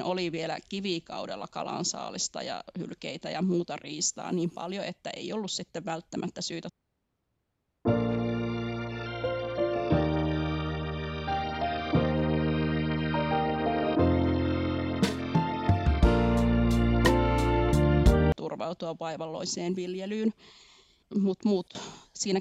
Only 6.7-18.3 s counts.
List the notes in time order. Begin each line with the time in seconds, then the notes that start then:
7.85 A#1 A#2 A#3 F4 A4 A#4 D5
8.89 A4 D5
9.06 C5 F5
9.24 C5 F5
9.39 D5 G5
9.55 F4 C5 D5 F5
9.72 A4 D5 F5
9.90 D#2 D#3 A#3 D#4 G4 A#4 C#5 D5
9.97 D5
11.27 D5 F5 G5
11.45 F5 A#5
11.61 C5 D#5 F5 A5
11.78 D5 G5
11.93 D#2 D#3 A#3 D#4 G4 A#4 C5
13.14 D5 A#5
13.31 A#4 G5
13.66 A4 F5
13.83 G4 D#5
13.97 F1 F2 A3 D#4 F4 A4 C5
15.02 snare
15.19 D5 G5
15.35 C5 F5 A5, high tom
15.53 A4 D#5
15.68 A4 D5 F5, mid tom
15.86 G4 C5, floor tom
16.02 A#1 A#2 F3 A#3 D4 F4 G#4 A4 A#4, kick, crash
16.11 F4
16.37 closed hi-hat
16.71 closed hi-hat
17.04 C4 D4 F4 A4 C5, cross-stick, closed hi-hat
17.10 D4
17.38 closed hi-hat
17.73 D2 F4, closed hi-hat
18.05 D#2 D#3 G3 A#3 D4 F4 G4 A#4, kick, closed hi-hat
18.13 G4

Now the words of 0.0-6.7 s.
oli vielä kivikaudella kalansaalista ja hylkeitä ja muuta riistaa niin paljon, että ei ollut sitten välttämättä syytä